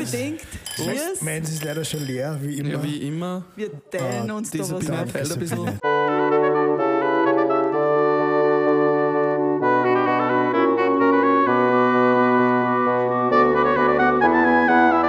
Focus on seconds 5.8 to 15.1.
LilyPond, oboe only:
\new Staff \with { instrumentName = "Oboe" } { \time 4/4 \key d \major \tempo 4 = 129 b'8 a'16 b'16 a'16 cis''16 d''8 a'8 b'8 cis''16 d''16 e''8 | d''2.~ d''8 r8 | b'8 fis'16 g'16 fis'16 a'16 b'8 e'8 fis'8 ais'16 b'16 cis''8 | b'2.~ b'8 r8 |
\key b \dorian d''8 b'16 cis''16 b'16 d''16 fis''8 gis''16 a''16 gis''8 fis''8 e''16 d''16 | }